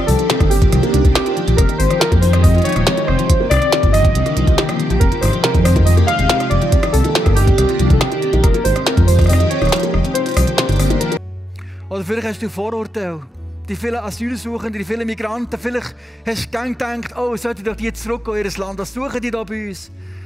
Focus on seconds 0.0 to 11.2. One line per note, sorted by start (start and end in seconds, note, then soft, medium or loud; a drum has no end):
0.00 1.57 D#3 medium
0.00 1.57 A#3 medium
0.00 1.55 C4 medium
0.00 1.57 D4 medium
0.00 3.26 G4 medium
0.07 0.15 C2 medium
0.07 0.14 F3 medium
0.07 0.52 A4 loud
0.07 open hi-hat medium
0.19 0.29 F3 medium
0.19 closed hi-hat soft
0.30 0.35 C3 medium
0.30 snare loud
0.30 closed hi-hat loud
0.40 0.67 G1 loud
0.40 0.51 D#3 medium
0.40 kick loud
0.40 cross-stick medium
0.40 closed hi-hat soft
0.50 0.61 C4 medium
0.50 1.13 G4 medium
0.50 open hi-hat medium
0.62 0.71 F3 medium
0.62 kick loud
0.62 closed hi-hat soft
0.72 0.80 C2 medium
0.72 0.81 F3 medium
0.72 cross-stick medium
0.72 closed hi-hat medium
0.83 0.92 A#3 loud
0.83 closed hi-hat soft
0.94 1.01 C2 medium
0.94 1.03 D#3 medium
0.94 closed hi-hat medium
1.05 1.12 C2 medium
1.05 1.14 C4 medium
1.05 kick medium
1.05 closed hi-hat soft
1.14 1.26 C4 medium
1.14 1.59 G4 medium
1.14 cross-stick medium
1.14 snare loud
1.14 closed hi-hat medium
1.26 1.35 F4 medium
1.26 closed hi-hat soft
1.37 1.42 F3 medium
1.37 closed hi-hat soft
1.48 1.55 A#1 medium
1.48 1.58 F3 medium
1.48 closed hi-hat soft
1.57 1.65 F1 loud
1.57 11.17 C3 medium
1.57 1.64 C3 medium
1.57 3.28 F3 medium
1.57 3.28 G#3 medium
1.57 3.28 D#4 medium
1.57 1.80 A#4 loud
1.57 kick loud
1.57 cross-stick medium
1.57 closed hi-hat medium
1.69 1.79 D#3 medium
1.69 closed hi-hat soft
1.78 1.87 G#1 medium
1.78 1.90 C4 medium
1.78 2.01 C5 loud
1.78 open hi-hat medium
1.90 1.99 F3 medium
1.90 cross-stick soft
1.90 closed hi-hat soft
2.00 2.10 F3 medium
2.00 2.22 A#4 loud
2.00 snare loud
2.00 closed hi-hat medium
2.12 2.60 F2 medium
2.12 2.21 A#3 loud
2.12 kick loud
2.12 closed hi-hat soft
2.21 2.31 D#3 medium
2.21 2.44 C5 loud
2.21 open hi-hat medium
2.33 2.42 C4 medium
2.33 cross-stick medium
2.33 closed hi-hat soft
2.43 2.54 C4 medium
2.43 2.65 D#5 loud
2.43 kick loud
2.43 open hi-hat medium
2.55 2.64 F4 medium
2.55 closed hi-hat soft
2.58 closed hi-hat soft
2.62 3.09 C#5 loud
2.62 closed hi-hat soft
2.65 2.71 F3 medium
2.65 closed hi-hat medium
2.69 closed hi-hat soft
2.72 cross-stick soft
2.72 closed hi-hat soft
2.76 2.83 D#1 loud
2.76 2.86 F3 medium
2.76 closed hi-hat soft
2.87 2.92 C3 medium
2.87 snare loud
2.87 closed hi-hat medium
2.97 3.08 D#3 medium
2.97 closed hi-hat soft
3.07 3.15 F1 medium
3.07 3.18 C4 medium
3.07 3.47 C5 loud
3.07 cross-stick soft
3.19 3.28 F3 medium
3.19 closed hi-hat soft
3.30 4.99 D3 medium
3.30 4.99 D#3 medium
3.30 3.39 F3 medium
3.30 4.99 A#3 medium
3.30 8.40 G4 medium
3.30 kick loud
3.30 closed hi-hat medium
3.40 3.49 A#3 loud
3.50 3.58 C2 medium
3.50 3.60 D#3 medium
3.50 3.95 D5 loud
3.50 cross-stick medium
3.50 closed hi-hat soft
3.50 open hi-hat medium
3.54 cross-stick medium
3.57 cross-stick soft
3.59 cross-stick soft
3.62 3.71 C4 medium
3.62 cross-stick soft
3.62 closed hi-hat soft
3.64 cross-stick soft
3.67 cross-stick soft
3.70 3.83 C4 medium
3.70 cross-stick soft
3.70 snare loud
3.70 closed hi-hat loud
3.83 4.10 G1 medium
3.83 3.92 F4 medium
3.83 kick loud
3.83 closed hi-hat soft
3.93 3.99 F3 medium
3.93 4.59 D#5 loud
3.93 cross-stick soft
3.93 open hi-hat medium
4.05 4.15 F3 medium
4.05 kick loud
4.05 closed hi-hat soft
4.15 4.23 C2 medium
4.15 4.21 C3 medium
4.15 closed hi-hat medium
4.26 4.36 D#3 medium
4.26 cross-stick soft
4.26 closed hi-hat soft
4.37 4.44 C2 medium
4.37 4.46 F3 medium
4.37 closed hi-hat medium
4.47 4.55 C2 medium
4.47 4.58 F4 medium
4.47 kick medium
4.47 closed hi-hat soft
4.57 4.64 D#3 medium
4.57 4.97 G4 medium
4.57 snare loud
4.57 closed hi-hat medium
4.69 4.78 F3 medium
4.69 cross-stick medium
4.69 closed hi-hat soft
4.80 4.89 F3 medium
4.80 closed hi-hat soft
4.90 4.98 A#1 medium
4.90 4.99 F3 medium
4.90 closed hi-hat soft
5.00 5.08 F1 loud
5.00 6.71 F3 medium
5.00 6.71 G#3 medium
5.00 5.11 C4 medium
5.00 6.71 D#4 medium
5.00 5.22 A#4 loud
5.00 kick loud
5.00 closed hi-hat medium
5.12 5.21 F4 medium
5.12 closed hi-hat soft
5.21 5.30 G#1 medium
5.21 5.28 F3 medium
5.21 5.44 C5 loud
5.21 cross-stick soft
5.21 open hi-hat medium
5.25 cross-stick soft
5.28 cross-stick soft
5.31 5.43 F3 medium
5.31 cross-stick soft
5.33 cross-stick soft
5.33 closed hi-hat soft
5.36 cross-stick soft
5.39 cross-stick soft
5.41 5.49 C3 medium
5.41 5.65 A#4 medium
5.41 cross-stick soft
5.41 snare loud
5.41 closed hi-hat medium
5.55 6.03 F2 medium
5.55 5.65 D#3 medium
5.55 kick loud
5.55 closed hi-hat soft
5.64 5.75 C4 medium
5.64 5.87 C5 medium
5.64 cross-stick medium
5.64 open hi-hat medium
5.76 5.81 D#3 loud
5.76 kick loud
5.76 closed hi-hat soft
5.85 5.96 F3 medium
5.85 5.95 D#5 loud
5.85 open hi-hat medium
5.97 6.06 A#3 loud
5.97 closed hi-hat soft
6.07 6.17 D#3 medium
6.07 6.52 F5 loud
6.07 cross-stick medium
6.07 closed hi-hat medium
6.19 6.26 D#1 loud
6.19 6.28 C4 medium
6.19 closed hi-hat soft
6.29 6.40 C4 medium
6.29 snare loud
6.29 closed hi-hat medium
6.40 6.49 F4 medium
6.40 cross-stick soft
6.40 closed hi-hat soft
6.50 6.58 F1 medium
6.50 6.56 F3 medium
6.50 6.95 D5 loud
6.50 closed hi-hat soft
6.62 6.72 F3 medium
6.62 closed hi-hat soft
6.72 6.78 C3 medium
6.72 8.42 D#3 medium
6.72 8.42 A#3 medium
6.72 8.42 D4 medium
6.72 kick loud
6.72 closed hi-hat medium
6.83 6.93 D#3 medium
6.83 cross-stick medium
6.83 closed hi-hat soft
6.93 7.01 C2 medium
6.93 7.04 C4 medium
6.93 7.37 A4 loud
6.93 open hi-hat medium
7.04 7.10 D#3 loud
7.04 closed hi-hat soft
7.15 7.24 F3 medium
7.15 snare loud
7.15 closed hi-hat medium
7.26 7.53 G1 medium
7.26 7.35 A#3 loud
7.26 kick loud
7.26 cross-stick medium
7.26 closed hi-hat soft
7.35 7.46 D#3 medium
7.35 7.95 G4 medium
7.35 open hi-hat medium
7.47 7.56 C4 medium
7.47 kick loud
7.47 closed hi-hat soft
7.58 7.65 C2 medium
7.58 7.68 C4 medium
7.58 cross-stick medium
7.58 closed hi-hat medium
7.69 7.78 F4 medium
7.69 closed hi-hat soft
7.79 7.87 C2 medium
7.79 7.85 F3 medium
7.79 closed hi-hat medium
7.90 7.98 C2 medium
7.90 8.01 F3 medium
7.90 8.00 A4 medium
7.90 kick medium
7.90 closed hi-hat soft
8.00 8.06 C3 medium
8.00 8.45 G4 medium
8.00 cross-stick medium
8.00 snare loud
8.00 closed hi-hat medium
8.12 8.22 D#3 medium
8.12 closed hi-hat soft
8.22 8.33 C4 medium
8.22 closed hi-hat soft
8.33 8.40 A#1 medium
8.33 8.39 D#3 loud
8.33 closed hi-hat soft
8.43 8.51 F1 loud
8.43 10.14 F3 medium
8.43 8.53 F3 medium
8.43 10.14 G#3 medium
8.43 10.14 D#4 medium
8.43 10.14 G4 medium
8.43 8.65 A#4 loud
8.43 kick loud
8.43 cross-stick medium
8.43 closed hi-hat medium
8.54 8.64 A#3 loud
8.54 closed hi-hat soft
8.64 8.73 G#1 medium
8.64 8.74 D#3 medium
8.64 8.87 C5 loud
8.64 open hi-hat medium
8.76 8.85 C4 medium
8.76 cross-stick medium
8.76 closed hi-hat soft
8.86 8.97 C4 medium
8.86 9.08 A#4 medium
8.86 snare loud
8.86 closed hi-hat medium
8.97 9.45 F2 medium
8.97 9.07 F4 medium
8.97 kick loud
8.97 closed hi-hat soft
9.07 9.14 F3 medium
9.07 9.30 C5 medium
9.07 open hi-hat medium
9.19 9.29 F3 medium
9.19 kick loud
9.19 cross-stick soft
9.19 closed hi-hat soft
9.21 closed hi-hat soft
9.24 cross-stick medium
9.24 closed hi-hat soft
9.27 9.35 C3 medium
9.27 9.49 D#5 medium
9.27 closed hi-hat soft
9.27 open hi-hat medium
9.33 cross-stick medium
9.40 9.51 D#3 medium
9.40 closed hi-hat soft
9.50 9.61 C4 medium
9.50 9.90 C#5 medium
9.50 closed hi-hat medium
9.62 9.69 D#1 loud
9.62 9.67 D#3 loud
9.62 cross-stick soft
9.62 closed hi-hat soft
9.65 cross-stick soft
9.65 closed hi-hat soft
9.69 cross-stick soft
9.69 snare loud
9.69 closed hi-hat soft
9.72 9.81 F3 medium
9.72 closed hi-hat medium
9.76 cross-stick soft
9.76 closed hi-hat soft
9.80 9.92 A#3 loud
9.80 closed hi-hat soft
9.83 closed hi-hat soft
9.94 10.01 F1 medium
9.94 10.03 D#3 medium
9.94 cross-stick medium
10.04 10.14 C4 medium
10.04 closed hi-hat soft
10.14 11.17 D#3 medium
10.14 11.17 A#3 medium
10.14 10.25 C4 medium
10.14 11.17 D4 medium
10.14 11.17 G4 medium
10.14 10.56 C5 loud
10.14 closed hi-hat medium
10.26 10.35 F4 medium
10.26 closed hi-hat soft
10.29 closed hi-hat soft
10.31 closed hi-hat soft
10.34 10.44 C2 medium
10.34 10.42 F3 medium
10.34 cross-stick medium
10.34 closed hi-hat soft
10.34 open hi-hat medium
10.47 10.58 F3 medium
10.47 closed hi-hat soft
10.57 10.63 C3 medium
10.57 11.02 C5 medium
10.57 snare loud
10.57 closed hi-hat loud
10.69 10.95 G1 loud
10.69 10.79 D#3 medium
10.69 closed hi-hat soft
10.72 closed hi-hat soft
10.76 10.90 C4 medium
10.76 cross-stick medium
10.76 closed hi-hat soft
10.76 open hi-hat medium
10.90 10.96 D#3 loud
10.90 closed hi-hat soft
11.00 11.10 F3 medium
11.00 11.17 A#4 medium
11.00 closed hi-hat medium
11.12 11.17 A#3 loud
11.12 closed hi-hat soft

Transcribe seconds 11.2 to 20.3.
Oder vielleicht hast du Vorurteile. Die vielen Asylsuchenden, die vielen Migranten, vielleicht hast du gedacht, oh, sollte doch die zurück in ihr Land, was suchen die da bei uns?